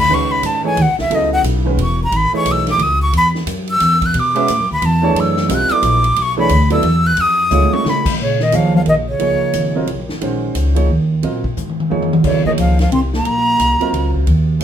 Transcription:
0.00 B5
0.09 C#2 D#3 G#3 C#4 F#4 B4
0.14 C#6
0.32 B5
0.43 G#2 A5, hi-hat pedal, ride
0.63 E3 A3 D#4 G#4 C#5 G#5
0.76 D#2, ride
0.82 F#5
0.87 C#2
0.98 B1 E5, snare
1.10 C#2 C#3 F#3 B3 E4 A4, ride
1.15 D#5
1.33 F#5
1.43 B1, hi-hat pedal, ride
1.65 D#3 G#3 C#4 F#4 B4
1.77 E1, ride
1.83 C#6
2.04 A#5
2.11 G#1, ride
2.17 B5
2.33 E3 A3 D#4 G#4 C#5 C#6
2.45 B1, hi-hat pedal, ride
2.52 E6
2.67 D6, snare, ride
2.78 C#2, ride
2.83 D#6
3.02 C#6
3.13 E2, ride
3.17 B5
3.35 snare
3.46 F#2, hi-hat pedal, ride
3.67 E6, ride
3.80 E2, hi-hat pedal, ride
4.02 kick, ride
4.06 F#6
4.14 B2, ride
4.20 D6
4.35 G#3 C#4 F#4 B4 E5, ride
4.48 A2, hi-hat pedal, ride
4.59 F#2
4.71 D2 B5
4.82 E2 A5, ride
5.02 E3 A3 D4 G#4 C#5
5.15 F#2, ride
5.20 E6
5.37 snare
5.49 B1 G3 C4 F4 A#4 D#5, hi-hat pedal, ride
5.54 F#6
5.69 F#3 B3 E4 A4 D5 D6, muted upright bass stroke, ride
5.82 A#1, hi-hat pedal, ride
6.04 ride
6.16 B1, ride
6.22 C#6
6.37 E3 A3 D4 G#4 C#5 B5
6.49 D2, hi-hat pedal, ride
6.70 F#3 B3 E4 A4 D5 E6, ride
6.83 E2, ride
7.07 F#6
7.17 F2, ride
7.21 D#6
7.50 C#2 A3 D#4 F4 G#4 C#5, hi-hat pedal, high tom
7.62 high tom
7.73 C#6, high tom
7.84 C#3, snare
7.89 B5
8.06 kick, crash
8.18 A#2 C#3 C#5
8.40 D#3 D#5, snare
8.52 D#2 F3 A#3 D#4 G#4 C#5 F5, hi-hat pedal, ride
8.75 F3 F5
8.86 A#1 D#3 D#5, ride
9.09 C#3 C#5
9.19 C#2 F3 A#3 D#4 G#4 C#5, ride
9.41 muted upright bass stroke
9.53 G#1, hi-hat pedal, ride
9.75 F#3 C4 F4 A#4 D#5
9.87 C2, ride
9.99 A#1
10.09 G#1, snare
10.21 A#1 D#3 G#3 C#4 F#4 C5, ride
10.55 C#2, hi-hat pedal, ride
10.75 F3 A#3 D#4 G#4 C#5, ride
10.89 D#2
11.22 A#2 F#3 C4 F4 A#4 D#5, ride
11.44 kick
11.57 G#2, hi-hat pedal, mid tom
11.69 mid tom
11.80 mid tom
11.90 F2 F3 A#3 D#4 G#4 C#5, high tom
12.02 mid tom
12.13 mid tom
12.23 D#2 C#3 F#3 B3 E4 A4 C#5 D5, kick, crash
12.45 D#3 F3 A#3 D#4 G#4 C#5 D#5, kick
12.58 C#2 F3 F5, hi-hat pedal, ride
12.79 F3 F5, snare, ride
12.92 C2 C4 C6, ride
13.13 A#3 A#5, snare
13.25 A#1, ride
13.59 C2, hi-hat pedal, ride
13.80 F#3 C4 F4 A#4 D#5, ride
13.93 C#2, ride
14.14 kick
14.27 D#2, ride
14.60 C2 E3, hi-hat pedal, ride

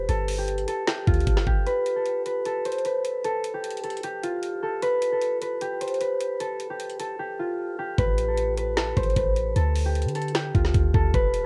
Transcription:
Already playing: F4 G4 B4
0.09 G1 A4, closed hi-hat
0.28 open hi-hat
0.38 G4
0.48 closed hi-hat
0.58 closed hi-hat
0.68 A4, closed hi-hat
0.87 G4, snare, closed hi-hat
1.07 D2 F4, kick, closed hi-hat
1.14 closed hi-hat
1.20 closed hi-hat
1.27 G1, kick, closed hi-hat
1.37 snare
1.47 G1 G4, kick
1.66 B4, closed hi-hat
1.86 closed hi-hat
1.96 A4
2.06 closed hi-hat
2.26 B4, closed hi-hat
2.45 A4, closed hi-hat
2.65 C5, closed hi-hat
2.72 closed hi-hat
2.78 closed hi-hat
2.85 B4, closed hi-hat
3.05 closed hi-hat
3.25 A4, closed hi-hat
3.44 closed hi-hat
3.54 G4
3.64 closed hi-hat
3.71 closed hi-hat
3.77 closed hi-hat
3.84 A4, closed hi-hat
3.90 closed hi-hat
3.97 closed hi-hat
4.03 G4, closed hi-hat
4.23 F4, closed hi-hat
4.43 closed hi-hat
4.63 A4
4.82 B4, closed hi-hat
5.02 closed hi-hat
5.12 A4
5.22 closed hi-hat
5.42 B4, closed hi-hat
5.61 G4, closed hi-hat
5.81 C5, closed hi-hat
5.88 closed hi-hat
5.94 closed hi-hat
6.01 B4, closed hi-hat
6.21 closed hi-hat
6.40 A4, closed hi-hat
6.60 closed hi-hat
6.70 G4
6.80 closed hi-hat
6.90 closed hi-hat
6.99 A4, closed hi-hat
7.19 G4
7.39 F4
7.79 G4
7.98 A1 B4, kick, closed hi-hat
8.18 closed hi-hat
8.28 A4
8.37 closed hi-hat
8.57 B4, closed hi-hat
8.77 A4, snare, closed hi-hat
8.97 A1 C5, kick, closed hi-hat
9.03 closed hi-hat
9.10 closed hi-hat
9.16 A1 B4, kick, closed hi-hat
9.36 closed hi-hat
9.56 D2 A4, closed hi-hat
9.76 open hi-hat
9.86 G4
9.95 closed hi-hat
10.02 D3, closed hi-hat
10.09 closed hi-hat
10.15 A4, closed hi-hat
10.22 closed hi-hat
10.28 closed hi-hat
10.35 G4, snare, closed hi-hat
10.55 D2 F4, kick, closed hi-hat
10.65 snare
10.74 D2, kick, closed hi-hat
10.94 D2 A4, kick
11.14 E1 B4, kick, closed hi-hat
11.34 closed hi-hat

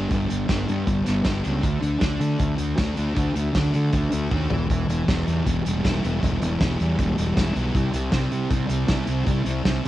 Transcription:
Already playing: B3 D4 G4
0.10 G1 G3, kick, closed hi-hat
0.28 G1 G3, closed hi-hat
0.48 G1 D4, kick, snare, closed hi-hat
0.68 G2 B3, closed hi-hat
0.87 G1 G3, kick, closed hi-hat
1.06 G1 B3, snare, closed hi-hat
1.25 G1 G4, kick, snare, closed hi-hat
1.44 C#2 D4, closed hi-hat
1.63 D2 D3, kick, closed hi-hat
1.82 D2 D3, closed hi-hat
2.01 D2 D4, kick, snare, closed hi-hat
2.20 D3 A3, closed hi-hat
2.39 D2 D3, kick, closed hi-hat
2.58 D2 A3, closed hi-hat
2.78 D2 F#4, kick, snare, closed hi-hat
2.97 D2 D4, closed hi-hat
3.15 D2 D3, kick, closed hi-hat
3.36 D2 D3, closed hi-hat
3.55 D2 D4, kick, snare, closed hi-hat
3.73 D3 A3, closed hi-hat
3.92 D2 D3, kick, closed hi-hat
4.12 D2 A3, closed hi-hat
4.31 D#2 F#4, kick
4.50 E1 E3, floor tom
4.69 E1 E3, kick, closed hi-hat
4.88 E1 E3, closed hi-hat
5.08 E1 B3, kick, snare, closed hi-hat
5.27 E2 G3, closed hi-hat
5.46 E1 E3, kick, closed hi-hat
5.65 E1 G3, closed hi-hat
5.84 E1 E4, kick, snare, closed hi-hat
6.03 E1 B3, closed hi-hat
6.22 E1 E3, kick, closed hi-hat
6.41 E1 E3, closed hi-hat
6.61 E1 B3, kick, snare, closed hi-hat
6.79 E2 G3, closed hi-hat
6.99 E1 E3, kick, closed hi-hat
7.18 E1 G3, closed hi-hat
7.37 E1 E4, kick, snare, closed hi-hat
7.56 B1 B3, closed hi-hat
7.75 C2 C3, kick, closed hi-hat
7.93 C2 C3, closed hi-hat
8.12 C2 C4, kick, snare, closed hi-hat
8.32 C3 G3, closed hi-hat
8.50 C2 C3, kick, closed hi-hat
8.69 C2 G3, closed hi-hat
8.88 C2 E4, kick, snare, closed hi-hat
9.07 C2 C4, closed hi-hat
9.27 C2 C3, kick, closed hi-hat
9.46 C2 C3, closed hi-hat
9.65 C2 C4, kick, snare, closed hi-hat
9.84 G3

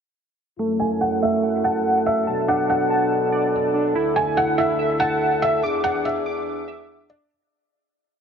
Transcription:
0.59 F#2 F#3 A3 E4 A4
0.80 G#5
1.01 F#5
1.23 A3 E5
1.43 F#5
1.64 F#5 A5
2.06 E5 F#5
2.27 B2 D4 A4 A5
2.48 D4 F#5
2.70 F#5
2.90 A5
3.32 D5
3.74 D4
3.95 D2 D3 E4
4.16 G#5
4.37 F#5
4.58 E4 E5
4.79 E5
5.00 F#5 A5
5.42 E5
5.63 E2 E3 D4 G#4 D6
5.84 D4 F#5
6.05 E5
6.26 D6
6.68 E5
7.10 D4 D5

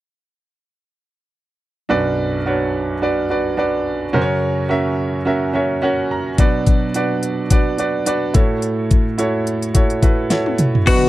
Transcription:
1.89 B1 F#2 D4 F#4 B4 D5
2.46 D4 F#4 B4 C#5
3.02 D4 F#4 B4 D5
3.30 D4 F#4 B4 D5
3.57 D4 F#4 B4 D5
4.13 F#2 C#3 C#4 F#4 A#4 C5
4.21 C#5
4.69 C#4 F#4 A#4 E5
5.25 C#4 F#4 A#4 E5
5.53 C#4 F#4 A#4 C#5 E5
5.82 C#4 F#4 A#4 C#5 F#5
6.11 A#5
6.38 B2 F#3 D4 F#4 B4 D5, kick, closed hi-hat
6.67 kick, closed hi-hat
6.94 D4 F#4 B4 D5, closed hi-hat
7.23 closed hi-hat
7.50 D4 F#4 B4 D5, kick, closed hi-hat
7.78 D4 F#4 B4 D5, closed hi-hat
8.06 D4 F#4 B4 D5, closed hi-hat
8.34 A2 A3 E4 F#4 A4 C#5, kick, closed hi-hat
8.62 closed hi-hat
8.91 kick, closed hi-hat
9.18 E4 F#4 A4 C#5, closed hi-hat
9.47 closed hi-hat
9.62 closed hi-hat
9.74 E4 F#4 A4 C#5, kick, closed hi-hat
9.90 closed hi-hat
10.02 E4 F#4 A4 B4, kick, closed hi-hat
10.30 E4 F#4 A4 C#5, snare, closed hi-hat
10.46 high tom
10.58 closed hi-hat, mid tom
10.75 floor tom
10.86 B2 D3 F#3 B3 D4 F#4 B4, kick, closed hi-hat, crash

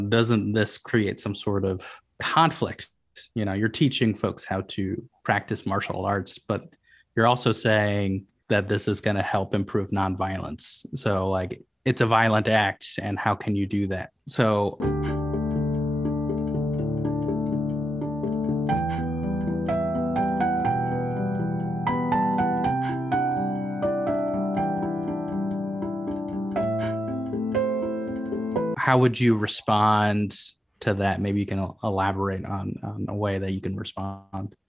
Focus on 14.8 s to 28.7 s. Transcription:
14.82 D2 G4
15.08 D4
15.33 A3
15.55 D3
16.05 D4
16.29 A3
16.54 D3
16.79 A2
17.05 D4
17.28 A3
17.52 D3
18.01 D4
18.23 A3
18.49 D3
18.69 E2 G5
18.98 B3
19.23 G3
19.47 E3
19.69 E5
19.95 B3
20.16 G3 G5
20.40 E3 F#5
20.65 B2 G5
20.91 B3
21.16 G3
21.39 E3
21.87 B3 B5
22.12 G3 A5
22.38 E3 F#5
22.64 C3 G5
22.89 E4
23.12 D4 F#5
23.36 G3
23.82 E4 D5
24.07 D4 E5
24.33 G3
24.57 E3 G5
24.82 E4
25.08 D4
25.32 G3
25.82 E4
26.07 D4
26.32 G3
26.56 A2 E5
26.83 E4
27.08 C4
27.33 A3
27.55 C5
27.82 E4
28.07 C4
28.32 A3
28.56 E3 B4

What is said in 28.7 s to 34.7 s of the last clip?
how would you respond to that maybe you can elaborate on, on a way that you can respond